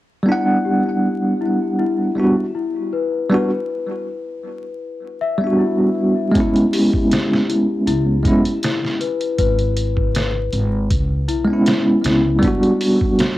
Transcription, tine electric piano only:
0, 0, Header, 1, 2, 480
1, 0, Start_track
1, 0, Tempo, 759494
1, 174, Time_signature, 4, 2, 24, 8
1, 8452, End_track
2, 0, Start_track
2, 0, Title_t, "Tine electric piano"
2, 0, Program_c, 0, 4
2, 145, Note_on_c, 0, 55, 73
2, 163, Note_on_c, 0, 59, 64
2, 182, Note_on_c, 0, 62, 71
2, 201, Note_on_c, 0, 78, 83
2, 1333, Note_off_c, 0, 55, 0
2, 1342, Note_off_c, 0, 59, 0
2, 1351, Note_off_c, 0, 62, 0
2, 1360, Note_on_c, 0, 55, 73
2, 1361, Note_off_c, 0, 78, 0
2, 1369, Note_on_c, 0, 59, 71
2, 1378, Note_on_c, 0, 62, 67
2, 1388, Note_on_c, 0, 66, 82
2, 1533, Note_off_c, 0, 55, 0
2, 1537, Note_off_c, 0, 59, 0
2, 1542, Note_off_c, 0, 62, 0
2, 1547, Note_off_c, 0, 66, 0
2, 2083, Note_on_c, 0, 55, 78
2, 2092, Note_on_c, 0, 59, 71
2, 2101, Note_on_c, 0, 62, 76
2, 2110, Note_on_c, 0, 66, 90
2, 2196, Note_off_c, 0, 55, 0
2, 2200, Note_off_c, 0, 59, 0
2, 2204, Note_off_c, 0, 62, 0
2, 2209, Note_off_c, 0, 66, 0
2, 3401, Note_on_c, 0, 55, 73
2, 3420, Note_on_c, 0, 59, 60
2, 3438, Note_on_c, 0, 62, 60
2, 3456, Note_on_c, 0, 66, 75
2, 3977, Note_off_c, 0, 55, 0
2, 3986, Note_off_c, 0, 59, 0
2, 3991, Note_on_c, 0, 56, 82
2, 3995, Note_off_c, 0, 62, 0
2, 4004, Note_off_c, 0, 66, 0
2, 4010, Note_on_c, 0, 59, 71
2, 4027, Note_on_c, 0, 61, 74
2, 4046, Note_on_c, 0, 64, 84
2, 5176, Note_off_c, 0, 56, 0
2, 5185, Note_off_c, 0, 59, 0
2, 5194, Note_off_c, 0, 61, 0
2, 5202, Note_on_c, 0, 56, 83
2, 5203, Note_off_c, 0, 64, 0
2, 5211, Note_on_c, 0, 59, 72
2, 5221, Note_on_c, 0, 61, 71
2, 5231, Note_on_c, 0, 64, 85
2, 5374, Note_off_c, 0, 56, 0
2, 5379, Note_off_c, 0, 59, 0
2, 5383, Note_off_c, 0, 61, 0
2, 5389, Note_off_c, 0, 64, 0
2, 7234, Note_on_c, 0, 56, 69
2, 7253, Note_on_c, 0, 59, 68
2, 7270, Note_on_c, 0, 61, 70
2, 7289, Note_on_c, 0, 64, 82
2, 7813, Note_off_c, 0, 56, 0
2, 7823, Note_off_c, 0, 59, 0
2, 7829, Note_on_c, 0, 55, 80
2, 7831, Note_off_c, 0, 61, 0
2, 7841, Note_off_c, 0, 64, 0
2, 7849, Note_on_c, 0, 59, 74
2, 7867, Note_on_c, 0, 62, 72
2, 7886, Note_on_c, 0, 66, 85
2, 8452, Note_off_c, 0, 55, 0
2, 8452, Note_off_c, 0, 59, 0
2, 8452, Note_off_c, 0, 62, 0
2, 8452, Note_off_c, 0, 66, 0
2, 8452, End_track
0, 0, End_of_file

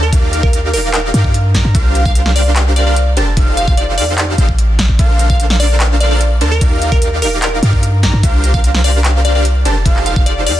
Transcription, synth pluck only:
0, 0, Header, 1, 2, 480
1, 0, Start_track
1, 0, Tempo, 405405
1, 149, Time_signature, 4, 2, 24, 8
1, 12547, End_track
2, 0, Start_track
2, 0, Title_t, "Synth pluck"
2, 0, Program_c, 0, 84
2, 32, Note_on_c, 0, 70, 94
2, 163, Note_off_c, 0, 70, 0
2, 511, Note_on_c, 0, 70, 92
2, 845, Note_off_c, 0, 70, 0
2, 871, Note_on_c, 0, 70, 92
2, 1007, Note_off_c, 0, 70, 0
2, 1108, Note_on_c, 0, 70, 95
2, 1782, Note_off_c, 0, 70, 0
2, 2435, Note_on_c, 0, 77, 95
2, 2565, Note_off_c, 0, 77, 0
2, 2791, Note_on_c, 0, 74, 95
2, 2927, Note_off_c, 0, 74, 0
2, 3270, Note_on_c, 0, 74, 94
2, 3349, Note_off_c, 0, 74, 0
2, 3394, Note_on_c, 0, 74, 78
2, 3468, Note_off_c, 0, 74, 0
2, 4227, Note_on_c, 0, 77, 89
2, 4308, Note_off_c, 0, 77, 0
2, 4351, Note_on_c, 0, 77, 81
2, 4427, Note_off_c, 0, 77, 0
2, 4469, Note_on_c, 0, 74, 92
2, 4686, Note_off_c, 0, 74, 0
2, 4708, Note_on_c, 0, 74, 92
2, 5073, Note_off_c, 0, 74, 0
2, 6273, Note_on_c, 0, 77, 91
2, 6404, Note_off_c, 0, 77, 0
2, 6626, Note_on_c, 0, 74, 97
2, 6765, Note_off_c, 0, 74, 0
2, 7111, Note_on_c, 0, 74, 95
2, 7190, Note_off_c, 0, 74, 0
2, 7234, Note_on_c, 0, 74, 80
2, 7308, Note_off_c, 0, 74, 0
2, 7714, Note_on_c, 0, 70, 89
2, 7844, Note_off_c, 0, 70, 0
2, 8191, Note_on_c, 0, 70, 94
2, 8526, Note_off_c, 0, 70, 0
2, 8550, Note_on_c, 0, 70, 94
2, 8687, Note_off_c, 0, 70, 0
2, 8794, Note_on_c, 0, 70, 91
2, 9465, Note_off_c, 0, 70, 0
2, 10113, Note_on_c, 0, 77, 92
2, 10244, Note_off_c, 0, 77, 0
2, 10470, Note_on_c, 0, 74, 97
2, 10607, Note_off_c, 0, 74, 0
2, 10949, Note_on_c, 0, 74, 93
2, 11028, Note_off_c, 0, 74, 0
2, 11073, Note_on_c, 0, 74, 78
2, 11147, Note_off_c, 0, 74, 0
2, 11915, Note_on_c, 0, 77, 89
2, 11991, Note_off_c, 0, 77, 0
2, 12035, Note_on_c, 0, 77, 80
2, 12109, Note_off_c, 0, 77, 0
2, 12148, Note_on_c, 0, 74, 92
2, 12366, Note_off_c, 0, 74, 0
2, 12390, Note_on_c, 0, 74, 98
2, 12547, Note_off_c, 0, 74, 0
2, 12547, End_track
0, 0, End_of_file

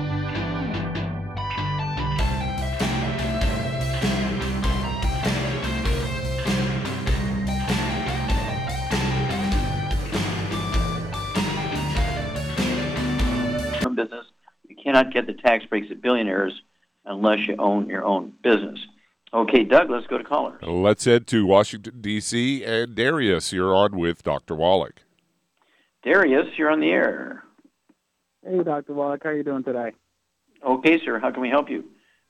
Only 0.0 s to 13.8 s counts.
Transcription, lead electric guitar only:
0, 0, Header, 1, 2, 480
1, 0, Start_track
1, 0, Key_signature, 1, "major"
1, 0, Tempo, 611621
1, 1719, Time_signature, 4, 2, 24, 8
1, 10863, End_track
2, 0, Start_track
2, 0, Title_t, "Lead electric guitar"
2, 0, Program_c, 0, 29
2, 0, Note_on_c, 0, 62, 90
2, 570, Note_off_c, 0, 62, 0
2, 1083, Note_on_c, 0, 83, 89
2, 1392, Note_off_c, 0, 83, 0
2, 1409, Note_on_c, 0, 81, 85
2, 1559, Note_off_c, 0, 81, 0
2, 1570, Note_on_c, 0, 83, 77
2, 1719, Note_off_c, 0, 83, 0
2, 1726, Note_on_c, 0, 81, 82
2, 1877, Note_off_c, 0, 81, 0
2, 1889, Note_on_c, 0, 79, 82
2, 2038, Note_off_c, 0, 79, 0
2, 2060, Note_on_c, 0, 76, 78
2, 2204, Note_off_c, 0, 76, 0
2, 2217, Note_on_c, 0, 79, 83
2, 2362, Note_off_c, 0, 79, 0
2, 2378, Note_on_c, 0, 76, 86
2, 3296, Note_off_c, 0, 76, 0
2, 3633, Note_on_c, 0, 84, 92
2, 3788, Note_off_c, 0, 84, 0
2, 3801, Note_on_c, 0, 82, 91
2, 3951, Note_off_c, 0, 82, 0
2, 3958, Note_on_c, 0, 79, 84
2, 4110, Note_off_c, 0, 79, 0
2, 4123, Note_on_c, 0, 74, 94
2, 4272, Note_off_c, 0, 74, 0
2, 4276, Note_on_c, 0, 73, 88
2, 4429, Note_off_c, 0, 73, 0
2, 4431, Note_on_c, 0, 72, 86
2, 4586, Note_off_c, 0, 72, 0
2, 4590, Note_on_c, 0, 70, 93
2, 4733, Note_off_c, 0, 70, 0
2, 4736, Note_on_c, 0, 72, 92
2, 5207, Note_off_c, 0, 72, 0
2, 5877, Note_on_c, 0, 79, 83
2, 6027, Note_off_c, 0, 79, 0
2, 6030, Note_on_c, 0, 81, 94
2, 6184, Note_off_c, 0, 81, 0
2, 6198, Note_on_c, 0, 79, 88
2, 6339, Note_off_c, 0, 79, 0
2, 6349, Note_on_c, 0, 79, 97
2, 6497, Note_off_c, 0, 79, 0
2, 6500, Note_on_c, 0, 81, 87
2, 6659, Note_off_c, 0, 81, 0
2, 6664, Note_on_c, 0, 79, 82
2, 6805, Note_off_c, 0, 79, 0
2, 6815, Note_on_c, 0, 79, 94
2, 6976, Note_off_c, 0, 79, 0
2, 6994, Note_on_c, 0, 81, 85
2, 7145, Note_off_c, 0, 81, 0
2, 7149, Note_on_c, 0, 79, 88
2, 7298, Note_off_c, 0, 79, 0
2, 7307, Note_on_c, 0, 79, 96
2, 7774, Note_off_c, 0, 79, 0
2, 8270, Note_on_c, 0, 86, 93
2, 8581, Note_off_c, 0, 86, 0
2, 8742, Note_on_c, 0, 86, 89
2, 8902, Note_off_c, 0, 86, 0
2, 8916, Note_on_c, 0, 82, 84
2, 9070, Note_off_c, 0, 82, 0
2, 9083, Note_on_c, 0, 79, 77
2, 9234, Note_off_c, 0, 79, 0
2, 9235, Note_on_c, 0, 82, 73
2, 9387, Note_on_c, 0, 77, 88
2, 9390, Note_off_c, 0, 82, 0
2, 9546, Note_off_c, 0, 77, 0
2, 9549, Note_on_c, 0, 74, 86
2, 9697, Note_off_c, 0, 74, 0
2, 9700, Note_on_c, 0, 73, 78
2, 9860, Note_off_c, 0, 73, 0
2, 9863, Note_on_c, 0, 72, 82
2, 10026, Note_off_c, 0, 72, 0
2, 10029, Note_on_c, 0, 74, 82
2, 10180, Note_off_c, 0, 74, 0
2, 10190, Note_on_c, 0, 74, 96
2, 10863, Note_off_c, 0, 74, 0
2, 10863, End_track
0, 0, End_of_file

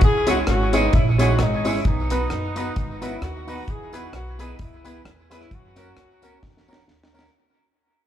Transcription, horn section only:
0, 0, Header, 1, 2, 480
1, 0, Start_track
1, 0, Tempo, 457806
1, 18, Time_signature, 4, 2, 24, 8
1, 8456, End_track
2, 0, Start_track
2, 0, Title_t, "Horn section"
2, 0, Program_c, 0, 61
2, 28, Note_on_c, 0, 68, 109
2, 37, Note_on_c, 0, 64, 78
2, 272, Note_off_c, 0, 68, 0
2, 277, Note_off_c, 0, 64, 0
2, 296, Note_on_c, 0, 66, 94
2, 305, Note_on_c, 0, 63, 75
2, 389, Note_off_c, 0, 66, 0
2, 397, Note_off_c, 0, 63, 0
2, 505, Note_on_c, 0, 66, 97
2, 511, Note_on_c, 0, 61, 86
2, 751, Note_off_c, 0, 66, 0
2, 754, Note_off_c, 0, 61, 0
2, 771, Note_on_c, 0, 63, 96
2, 784, Note_on_c, 0, 59, 76
2, 981, Note_off_c, 0, 63, 0
2, 987, Note_off_c, 0, 59, 0
2, 988, Note_on_c, 0, 64, 87
2, 990, Note_on_c, 0, 61, 68
2, 1106, Note_off_c, 0, 64, 0
2, 1108, Note_off_c, 0, 61, 0
2, 1257, Note_on_c, 0, 66, 94
2, 1267, Note_on_c, 0, 63, 79
2, 1449, Note_off_c, 0, 66, 0
2, 1455, Note_off_c, 0, 63, 0
2, 1477, Note_on_c, 0, 63, 84
2, 1484, Note_on_c, 0, 56, 71
2, 1735, Note_off_c, 0, 63, 0
2, 1739, Note_off_c, 0, 56, 0
2, 1745, Note_on_c, 0, 64, 86
2, 1750, Note_on_c, 0, 61, 76
2, 1947, Note_off_c, 0, 64, 0
2, 1949, Note_on_c, 0, 63, 96
2, 1950, Note_off_c, 0, 61, 0
2, 1958, Note_on_c, 0, 59, 74
2, 3129, Note_off_c, 0, 63, 0
2, 3133, Note_off_c, 0, 59, 0
2, 3181, Note_on_c, 0, 64, 88
2, 3185, Note_on_c, 0, 61, 74
2, 3371, Note_off_c, 0, 64, 0
2, 3373, Note_off_c, 0, 61, 0
2, 3386, Note_on_c, 0, 66, 96
2, 3394, Note_on_c, 0, 63, 78
2, 3862, Note_off_c, 0, 66, 0
2, 3866, Note_off_c, 0, 63, 0
2, 3871, Note_on_c, 0, 68, 93
2, 3872, Note_on_c, 0, 64, 84
2, 4132, Note_off_c, 0, 64, 0
2, 4132, Note_off_c, 0, 68, 0
2, 4137, Note_on_c, 0, 66, 80
2, 4140, Note_on_c, 0, 63, 73
2, 4337, Note_off_c, 0, 66, 0
2, 4345, Note_off_c, 0, 63, 0
2, 4350, Note_on_c, 0, 66, 94
2, 4353, Note_on_c, 0, 59, 73
2, 4593, Note_off_c, 0, 66, 0
2, 4595, Note_off_c, 0, 59, 0
2, 4615, Note_on_c, 0, 59, 66
2, 4618, Note_on_c, 0, 63, 82
2, 4820, Note_off_c, 0, 59, 0
2, 4823, Note_off_c, 0, 63, 0
2, 4832, Note_on_c, 0, 59, 61
2, 4832, Note_on_c, 0, 64, 83
2, 5304, Note_off_c, 0, 59, 0
2, 5304, Note_off_c, 0, 64, 0
2, 5575, Note_on_c, 0, 64, 102
2, 5585, Note_on_c, 0, 61, 78
2, 5768, Note_off_c, 0, 64, 0
2, 5773, Note_off_c, 0, 61, 0
2, 5793, Note_on_c, 0, 66, 107
2, 5802, Note_on_c, 0, 61, 81
2, 7224, Note_off_c, 0, 66, 0
2, 7229, Note_off_c, 0, 61, 0
2, 8456, End_track
0, 0, End_of_file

